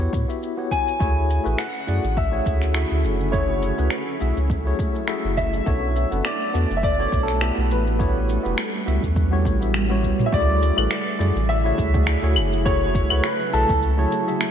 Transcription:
0.00 tine electric piano B3 E4 F#4 G4 C#5
0.13 sub bass A2, kick, shaker
0.28 tine electric piano B3 E4 F#4 G4 E5, shaker
0.43 shaker
0.57 tine electric piano B3 E4 F#4 G4 C#5
0.71 grand piano G#5, kick, shaker
0.88 shaker
0.99 sub bass D2, ambient pad D3 C#4 E4 F#4 G#4, tine electric piano A3 E4 F#4 G#4 C#5, kick, shaker
1.30 shaker
1.44 sub bass A1, tine electric piano A3 E4 F#4 G#4 B4, shaker
1.58 grand piano F#5, finger snap, shaker
1.87 sub bass F#2, tine electric piano A3 E4 F#4 G#4 D5, shaker
2.04 sub bass A1, shaker
2.17 grand piano E5, kick, shaker
2.31 tine electric piano A3 E4 F#4 G#4 C#5
2.46 sub bass D2, kick, shaker
2.62 finger snap, shaker
2.73 tine electric piano A3 E4 F#4 G#4 E5, finger snap, shaker
2.91 sub bass D2
3.04 sub bass F#1, ambient pad F#3 A3, shaker
3.20 shaker
3.31 tine electric piano A3 E4 F#4 G#4 C#5, grand piano C#5, kick, shaker
3.62 shaker
3.77 sub bass C#2, tine electric piano A3 E4 F#4 G#4 B4, shaker
3.90 finger snap, shaker
4.20 sub bass B1, tine electric piano A3 E4 F#4 G#4 E5, shaker
4.37 sub bass C#2, shaker
4.50 kick, shaker
4.65 tine electric piano A3 E4 F#4 G#4 C#5
4.79 kick, shaker
4.95 shaker
5.07 tine electric piano A3 E4 F#4 G#4 E5, finger snap, shaker
5.24 sub bass F#1
5.37 grand piano E5, kick, shaker
5.53 shaker
5.66 sub bass B1, ambient pad A3 B3 D4, tine electric piano B3 D4 F#4 A4 C#5, kick, shaker
5.96 shaker
6.11 sub bass F#1, tine electric piano B3 D4 F#4 A4 B4, shaker
6.25 grand piano D5, finger snap, shaker
6.53 sub bass E2, tine electric piano B3 D4 F#4 A4 D5, shaker
6.70 sub bass F#1, shaker
6.77 grand piano E5
6.83 grand piano D5, kick, shaker
6.98 tine electric piano B3 D4 F#4 A4 C#5
7.12 sub bass B1, kick, shaker
7.23 grand piano A4
7.28 finger snap, shaker
7.41 tine electric piano B3 E4 F#4 G4 E5, finger snap, shaker
7.57 sub bass B1
7.70 sub bass A1, ambient pad G3 C#4, grand piano B4, shaker
7.87 shaker
7.99 tine electric piano B3 E4 F#4 G4 C#5, kick, shaker
8.29 shaker
8.43 sub bass E1, tine electric piano B3 E4 F#4 G4 B4, shaker
8.58 finger snap, shaker
8.86 sub bass C#2, tine electric piano B3 E4 F#4 G4 E5, shaker
9.03 sub bass E2, kick, shaker
9.16 kick, shaker
9.31 tine electric piano B3 E4 F#4 G4 C#5
9.45 sub bass A1, kick, shaker
9.60 tine electric piano B3 E4 F#4 G4 E5, shaker
9.74 finger snap, high tom, shaker
9.89 tine electric piano B3 E4 F#4 G4 C#5, high tom
10.03 kick, shaker
10.19 mid tom, shaker
10.26 grand piano E5
10.32 sub bass D2, ambient pad C#3 D3 E4 F#4 G#4, tine electric piano A3 E4 F#4 G#4 D5, grand piano D5, kick, shaker
10.62 shaker
10.76 sub bass A1, tine electric piano A3 E4 F#4 G#4 B4, claves, shaker
10.91 finger snap, shaker
11.19 sub bass F#2, tine electric piano A3 E4 F#4 G#4 D5, shaker
11.35 sub bass A1, shaker
11.49 grand piano E5, shaker
11.64 tine electric piano A3 E4 F#4 G#4 C#5
11.78 sub bass D2, kick, shaker
11.93 tine electric piano A3 E4 F#4 G#4 D5, kick, shaker
12.07 finger snap, shaker
12.22 sub bass D2, tine electric piano A3 E4 F#4 G#4 C#5
12.36 sub bass F#1, ambient pad F#3 A3, claves, shaker
12.53 shaker
12.65 tine electric piano A3 E4 F#4 G#4 C#5, grand piano C#5, kick, shaker
12.95 kick, shaker
13.09 sub bass C#2, tine electric piano A3 E4 F#4 G#4 B4, claves, shaker
13.24 grand piano B4, finger snap, shaker
13.53 sub bass B1, tine electric piano A3 E4 F#4 G#4 E5, grand piano A4, shaker
13.69 sub bass C#2, kick, shaker
13.82 shaker
13.97 tine electric piano A3 E4 F#4 G#4 C#5
14.12 shaker
14.26 tine electric piano A3 E4 F#4 G#4 E5, shaker
14.41 finger snap, shaker

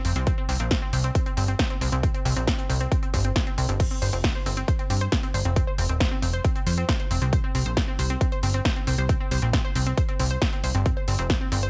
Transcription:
0.05 analog synth bass F1, synth pluck C4, open hi-hat
0.16 analog synth bass C2, synth pluck C4, closed hi-hat
0.27 synth pluck C4, kick, closed hi-hat
0.38 synth pluck C4
0.49 analog synth bass C2, synth pluck C4, open hi-hat
0.60 analog synth bass A#1, synth pluck C4, closed hi-hat
0.71 synth pluck C4, kick, snare, closed hi-hat
0.82 synth pluck C4
0.93 analog synth bass C2, synth pluck C4, open hi-hat
1.04 synth pluck C4, closed hi-hat
1.15 synth pluck C4, kick, closed hi-hat
1.26 synth pluck C4, closed hi-hat
1.37 analog synth bass G1, synth pluck C4, open hi-hat
1.48 synth pluck C4, closed hi-hat
1.59 synth pluck C4, kick, snare, closed hi-hat
1.70 synth pluck C4, closed hi-hat
1.81 analog synth bass C2, synth pluck C4, open hi-hat
1.92 analog synth bass C2, synth pluck C4, closed hi-hat
2.03 synth pluck C4, kick, closed hi-hat
2.14 synth pluck C4, closed hi-hat
2.25 analog synth bass C2, synth pluck C4, open hi-hat
2.36 analog synth bass A#1, synth pluck C4, closed hi-hat
2.47 synth pluck C4, kick, snare, closed hi-hat
2.59 synth pluck C4, closed hi-hat
2.69 analog synth bass C2, synth pluck C4, open hi-hat
2.81 synth pluck C4, closed hi-hat
2.92 synth pluck C4, kick, closed hi-hat
3.03 synth pluck C4, closed hi-hat
3.14 analog synth bass G1, synth pluck C4, kick, open hi-hat
3.25 synth pluck C4, closed hi-hat
3.36 synth pluck C4, kick, snare, closed hi-hat
3.47 synth pluck C4, closed hi-hat
3.58 analog synth bass C2, synth pluck C4, open hi-hat
3.69 analog synth bass G1, synth pluck C4, closed hi-hat
3.80 synth pluck C4, kick, closed hi-hat, crash
3.91 synth pluck C4
4.02 analog synth bass G1, synth pluck C5, open hi-hat
4.13 analog synth bass F1, synth pluck C4, closed hi-hat
4.24 synth pluck C4, kick, snare, closed hi-hat
4.35 synth pluck C5
4.46 analog synth bass G1, synth pluck C4, open hi-hat
4.57 synth pluck C4, closed hi-hat
4.68 synth pluck C5, kick, closed hi-hat
4.79 synth pluck C4, closed hi-hat
4.90 analog synth bass G2, synth pluck C4, open hi-hat
5.01 synth pluck C5, closed hi-hat
5.12 synth pluck C4, kick, snare, closed hi-hat
5.23 synth pluck C4, closed hi-hat
5.34 analog synth bass G1, synth pluck C5, open hi-hat
5.45 analog synth bass F1, synth pluck C4, closed hi-hat
5.56 synth pluck C4, kick, closed hi-hat
5.67 synth pluck C5
5.78 analog synth bass F1, synth pluck C4, open hi-hat
5.89 analog synth bass D#1, synth pluck C4, closed hi-hat
6.00 synth pluck C5, kick, snare, closed hi-hat
6.11 synth pluck C4
6.22 analog synth bass F1, synth pluck C4, open hi-hat
6.33 synth pluck C5, closed hi-hat
6.45 synth pluck C4, kick, closed hi-hat
6.56 synth pluck C4, closed hi-hat
6.66 analog synth bass F2, synth pluck C5, open hi-hat
6.78 synth pluck C4, closed hi-hat
6.89 synth pluck C4, kick, snare, closed hi-hat
7.00 synth pluck C5, closed hi-hat
7.11 analog synth bass F1, synth pluck C4, open hi-hat
7.22 analog synth bass C2, synth pluck C4, closed hi-hat
7.33 synth pluck C5, kick, closed hi-hat
7.44 synth pluck C4
7.55 analog synth bass C2, synth pluck C4, open hi-hat
7.66 analog synth bass A#1, synth pluck C5, closed hi-hat
7.77 synth pluck C4, kick, snare, closed hi-hat
7.88 synth pluck C4
7.99 analog synth bass C2, synth pluck C5, open hi-hat
8.10 synth pluck C4, closed hi-hat
8.21 synth pluck C4, kick, closed hi-hat
8.32 synth pluck C5, closed hi-hat
8.43 analog synth bass G1, synth pluck C4, open hi-hat
8.54 synth pluck C4, closed hi-hat
8.65 synth pluck C5, kick, snare, closed hi-hat
8.76 synth pluck C4, closed hi-hat
8.87 analog synth bass C2, synth pluck C4, open hi-hat
8.98 analog synth bass C2, synth pluck C5, closed hi-hat
9.09 synth pluck C4, kick, closed hi-hat
9.20 synth pluck C4
9.31 analog synth bass C2, synth pluck C5, open hi-hat
9.42 analog synth bass A#1, synth pluck C4, closed hi-hat
9.53 synth pluck C4, kick, snare, closed hi-hat
9.65 synth pluck C5
9.75 analog synth bass C2, synth pluck C4, open hi-hat
9.86 synth pluck C4, closed hi-hat
9.98 synth pluck C5, kick, closed hi-hat
10.09 synth pluck C4, closed hi-hat
10.20 analog synth bass C2, synth pluck C4, open hi-hat
10.31 synth pluck C5, closed hi-hat
10.42 synth pluck C4, kick, snare, closed hi-hat
10.53 synth pluck C4, closed hi-hat
10.64 analog synth bass C2, synth pluck C5, open hi-hat
10.75 analog synth bass G1, synth pluck C4, closed hi-hat
10.86 synth pluck C4, kick, closed hi-hat
10.97 synth pluck C5
11.08 analog synth bass G1, synth pluck C4, open hi-hat
11.19 analog synth bass F1, synth pluck C4, closed hi-hat
11.30 synth pluck C5, kick, snare, closed hi-hat
11.41 synth pluck C4
11.52 analog synth bass G1, synth pluck C4, open hi-hat
11.63 synth pluck C5, closed hi-hat

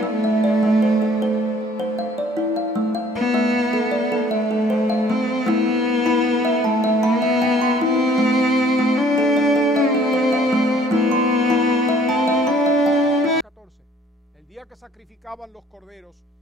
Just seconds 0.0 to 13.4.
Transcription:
Already playing: kalimba F5
0.00 cello A3, kalimba A3
0.24 kalimba E5
0.44 kalimba D5
0.63 kalimba A3
0.82 kalimba C5
1.02 kalimba A4
1.22 kalimba C5
1.80 kalimba C5
1.99 kalimba F5
2.18 kalimba D5
2.37 kalimba E4
2.56 kalimba F5
2.75 kalimba A3
2.95 kalimba F5
3.15 cello B3
3.34 kalimba A3 E5
3.73 kalimba A4
3.91 kalimba D5
4.12 kalimba A4
4.31 cello A3, kalimba E5
4.51 kalimba A4
4.70 kalimba C5
4.90 kalimba F5
5.10 kalimba A3, cello C4
5.46 kalimba A3 E4, cello B3
6.06 kalimba E4 B5
6.45 kalimba E5
6.64 cello A3, kalimba A5
6.84 kalimba E5
7.03 cello B3, kalimba B5
7.22 kalimba E5
7.42 kalimba G5
7.61 kalimba C6
7.81 cello C4, kalimba E4
8.18 kalimba A3
8.79 kalimba A3
8.98 cello D4
9.18 kalimba A4
9.37 kalimba D5
9.56 kalimba A4
9.75 cello C4, kalimba E5
9.94 kalimba A4
10.13 kalimba C5
10.33 kalimba F5
10.53 kalimba A3
10.91 kalimba A3 E4, cello B3
11.11 kalimba C6
11.50 kalimba E4 B5
11.89 kalimba E5
12.09 cello C4, kalimba A5
12.28 kalimba E5
12.47 cello D4, kalimba B5
12.66 kalimba E5
12.86 kalimba G5
13.24 kalimba E4, cello E4

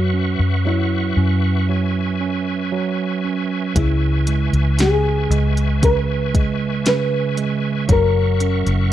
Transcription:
Already playing: fingered electric bass F#2, tine electric piano F#3, nylon-string guitar F#4, tonewheel organ B4 E5 F#5 C#6
0.14 tine electric piano C#4
0.39 fingered electric bass F#2
0.65 tine electric piano F#3, nylon-string guitar E4
1.17 fingered electric bass F#2, tine electric piano C#4
1.69 tine electric piano F#3, tonewheel organ G#5
2.20 tine electric piano C#4
2.72 tine electric piano F#3
3.24 tine electric piano C#4
3.75 fingered electric bass C#2, tine electric piano C#3, nylon-string guitar E4, kick, closed hi-hat
4.27 tine electric piano G#3, closed hi-hat
4.53 fingered electric bass C#2, closed hi-hat
4.79 tine electric piano C#3, nylon-string guitar G#4, snare, closed hi-hat
5.30 fingered electric bass C#2, tine electric piano G#3, closed hi-hat
5.57 closed hi-hat
5.82 tine electric piano C#3, nylon-string guitar B4, kick, closed hi-hat
6.34 tine electric piano G#3, kick, closed hi-hat
6.86 tine electric piano C#3, nylon-string guitar B4, snare, closed hi-hat
7.37 tine electric piano G#3, closed hi-hat
7.88 fingered electric bass F#1, tine electric piano F#3, tonewheel organ A#4 F#5, nylon-string guitar A#4, kick, closed hi-hat
8.40 tine electric piano C#4, closed hi-hat
8.66 fingered electric bass F#1, closed hi-hat

